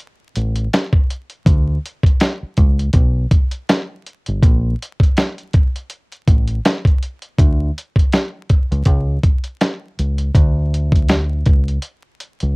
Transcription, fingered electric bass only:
0.36 A1
1.46 D2
2.43 muted fingered electric bass stroke
2.58 C#2
2.94 B1
4.28 G1
4.43 A#1
6.28 A1
7.39 D2
8.72 C#2
8.86 C#2
9.99 C#2
10.35 D2
11.47 C#2
12.43 C#2

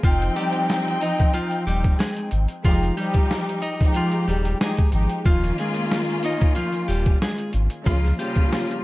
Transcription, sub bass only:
0.04 F1
1.67 D#1
2.32 G#1
2.65 F1
4.28 D#1
4.93 G#1
5.25 D#1
6.89 D#1
7.54 G#1
7.86 C#2

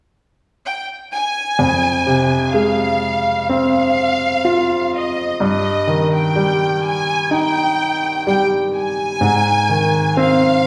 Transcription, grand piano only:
1.59 F2
2.07 C3
2.54 G#3
3.49 C4
4.45 F4
5.40 G2
5.87 D#3
6.35 G3
7.31 D#4
8.27 G3
9.21 G#2
9.69 D#3
10.17 C4

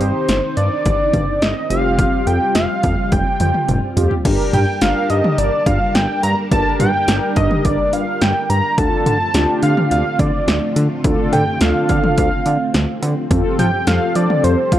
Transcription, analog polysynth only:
Already playing: C4 D#4 G4
1.70 C4 F4 G4
3.97 C4 F4 G4
4.25 D4 G4 A#4
4.82 D4 G4 A#4
6.52 D4 G4 A#4
7.08 D4 G4 A#4
8.78 D4 F4 A4
9.34 D4 F4 G4
11.04 D4 F4 A4
11.61 D4 F4 A4
13.31 C4 F4 A4
13.87 C4 F4 A4

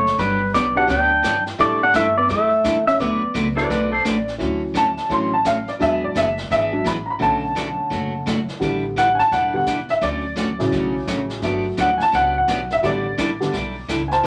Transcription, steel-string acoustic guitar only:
0.19 D3 F#3 B3 D4 G4
0.54 D3 F#3 B3 D4 G4
0.87 D3 F#3 B3 D4 G4
1.23 D3 F#3 B3 D4 G4
1.58 D3 G3 D4 E4 A4
1.93 D3 G3 D4 E4 A4
2.29 D3 G3 D4 E4 A4
2.64 D3 G3 D4 E4 A4
3.00 D3 F#3 A3 D4 F#4 B4
3.34 D3 F#3 A3 D4 F#4 B4
3.70 D3 F#3 A3 D4 F#4 B4
4.05 D3 F#3 A3 D4 F#4 B4
4.39 D3 F#3 A3 C#4 F#4
4.74 D3 F#3 A3 C#4 F#4
5.10 D3 F#3 A3 C#4 F#4
5.45 D3 F#3 A3 C#4 F#4
5.80 E3 B3 D4 G#4
6.15 E3 B3 D4 G#4
6.50 E3 B3 D4 G#4
6.84 E3 B3 D4 G#4
7.19 B2 F#3 A3 D4 F#4
7.55 B2 F#3 A3 D4 F#4
7.90 B2 F#3 A3 D4 F#4
8.26 B2 F#3 A3 D4 F#4
8.61 D3 G3 D4 E4 A4
8.96 D3 G3 D4 E4 A4
9.32 D3 G3 D4 E4 A4
9.67 D3 G3 D4 E4 A4
10.01 D3 F#3 A3 C#4 F#4
10.36 D3 F#3 A3 C#4 F#4
10.71 D3 F#3 A3 C#4 F#4
11.07 D3 F#3 A3 C#4 F#4
11.43 D3 F#3 B3 D4 G4
11.77 D3 F#3 B3 D4 G4
12.12 D3 F#3 B3 D4 G4
12.48 D3 F#3 B3 D4 G4
12.83 D3 G3 D4 E4 A4
13.18 D3 G3 D4 E4 A4
13.52 D3 G3 D4 E4 A4
13.88 D3 G3 D4 E4 A4

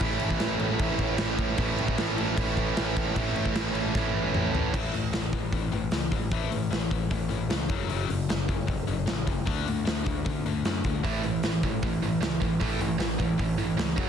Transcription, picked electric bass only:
0.01 A1
0.20 A1
0.40 A1
0.59 A1
0.80 A1
0.99 A1
1.20 A1
1.38 A1
1.58 A1
1.79 A1
2.00 A1
2.19 A1
2.37 A1
2.57 A1
2.78 A1
2.97 A1
3.16 A1
3.35 A1
3.55 A1
3.73 A1
3.95 A1
4.14 A1
4.34 A1
4.53 A1
4.74 A1
4.93 A1
5.12 A1
5.33 A1
5.52 A1
5.72 A1
5.91 C#2
6.12 A1
6.31 A1
6.51 A1
6.71 A1
6.91 A1
7.11 A1
7.30 A1
7.50 C#2
7.69 F#1
7.90 F#1
8.09 F#1
8.28 F#1
8.49 F#1
8.68 F#1
8.87 F#1
9.07 A1
9.27 F#1
9.47 D2
9.68 D2
9.87 D2
10.06 D2
10.26 D2
10.45 D2
10.65 F#2
10.85 D2
11.04 A1
11.24 A1
11.43 A1
11.64 A1
11.83 A1
12.01 A1
12.21 C#2
12.41 A1
12.61 A1
12.81 A1
12.99 A1
13.19 A1
13.39 A1
13.59 A1
13.79 C#2
13.98 F#1

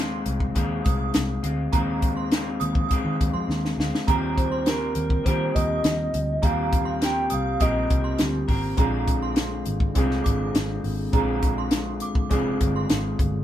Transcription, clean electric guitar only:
Already playing: D#3 G#3
0.00 C4 F4
0.55 D#3 G#3 C4 F4
1.43 G#3 C4 F4
1.72 D#3 G#3 C4 F4
2.32 D#3 G#3 C4 F4
2.91 D#3 G#3 C4 F4
3.79 G#3 C4 F4
4.07 D#3 G3 C4 G4 A#4
4.66 G3 C4 G4 A#4
5.24 D#3 G3 C4 G4
5.28 A#4
6.42 D#3 G3 C4 G4 A#4
7.01 G3 C4 G4 A#4
7.60 D#3 G3 C4 G4 A#4
8.48 C4 G4 A#4
8.77 A#2 D3 G#3 C4
8.81 F4
9.95 A#2 D3 G#3 C4
9.99 F4
11.13 A#2 D3 G#3 C4
11.17 F4
12.30 A#2 D3 G#3 C4
12.34 F4

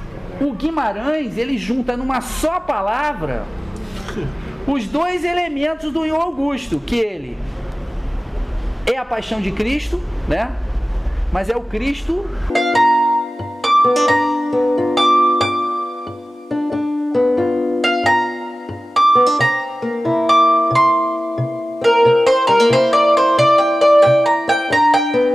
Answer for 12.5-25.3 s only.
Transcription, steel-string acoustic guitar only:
Already playing: G2 B3 D4 F4
12.73 G2
13.39 G2
13.84 B3
13.96 D4
14.08 G2 D4
14.52 B3
14.77 G2 F4
15.40 G2
16.07 G2
16.51 D4
16.72 G2 D4
17.14 B3
17.37 G2 F4
18.03 G2
18.69 G2
19.15 B3
19.26 D4
19.39 C3 C4
19.82 A#3
20.05 C3 E4
20.71 C3
21.38 C3
21.81 C4
22.05 C3 C4
22.48 G3
22.60 A#3
22.69 C3 E4
23.38 C3
24.06 C3
24.48 C4
24.70 G2 D4
25.13 B3

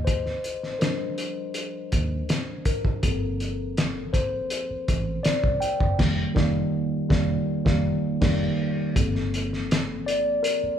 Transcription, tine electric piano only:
Already playing: D#5
0.05 C5
0.73 C5
0.79 F3 G3 D4 A#4
2.66 A#4
3.02 F3 A#3 C4 A4
4.13 C5
5.23 D5
5.61 G5
5.98 D#3 G3 A#3
6.35 D#3 G3 A#3
7.09 D#3 G3 A#3
7.65 D#3 G3 A#3
8.21 D#3 G3 A#3
8.95 F3 A#3 C4 A4
10.06 D5
10.43 A#4

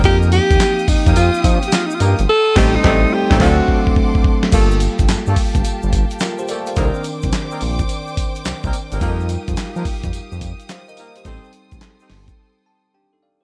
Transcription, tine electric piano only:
0.04 F3 A#3 C4 D#4 G4
2.56 G3 A3 C4 D#4 A4
2.84 G3 A3 C4 D#4 A4
3.30 G3 A3 C4 D#4 A4
3.39 F#3 A3 C4 D4 A4
4.52 G3 A#3 F4 A4
6.21 F4 A#4
6.39 G4 C5
6.49 A4 D5
6.68 C5 F5
6.77 D#3 C4 D4 A4
6.85 A#4
9.00 G3 D#4 F4 A4
9.09 A#4
10.70 C5 F5
10.88 A#4 D#5
11.17 G4 C5
11.25 G3 B3 D#4 A4
11.32 C4
12.66 A5
12.94 D4 G4 G5
13.13 D#4 A4
13.23 A4 D5 F5

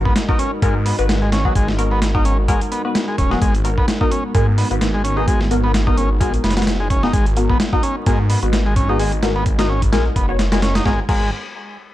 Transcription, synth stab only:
Already playing: B3 F#4 A#4
0.29 B3 F#4 A#4
0.62 B3 F#4 A#4
0.99 B3 F#4 B4
1.45 B3 F#4 G#4
1.78 B3 F#4 A#4
2.15 B3 F#4 A#4
2.48 B3 F#4 A#4
2.85 B3 F#4 B4
3.31 B3 F#4 G#4
3.65 B3 F#4 A#4
4.01 B3 F#4 A#4
4.35 B3 F#4 A#4
4.71 B3 F#4 B4
5.17 B3 F#4 G#4
5.51 B3 F#4 A#4
5.87 B3 F#4 A#4
6.20 B3 F#4 A#4
6.57 B3 F#4 B4
7.03 B3 F#4 G#4
7.37 B3 F#4 A#4
7.73 B3 F#4 A#4
8.07 B3 F#4 A#4
8.43 B3 F#4 B4
8.89 B3 F#4 G#4
9.23 B3 F#4 A#4
9.59 B3 F#4 A#4
9.92 B3 F#4 A#4
10.29 B3 F#4 C#5
10.52 B3 F#4 A#4
10.85 B3 F#4 A#4
11.09 B3 F#4 A#4

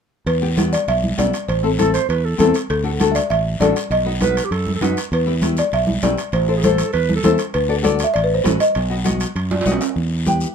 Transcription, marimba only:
0.27 B4
0.73 D5
0.88 E5
1.19 D5
1.48 C5
2.70 A4
3.11 D5 E5
3.30 E5
3.61 D5
3.91 D#5
5.14 B4
5.59 D5
5.74 E5
6.03 D5
6.34 C5
7.54 B4
8.04 E5
8.14 D5
8.24 B4
8.34 C5
8.60 D#5
10.28 G5

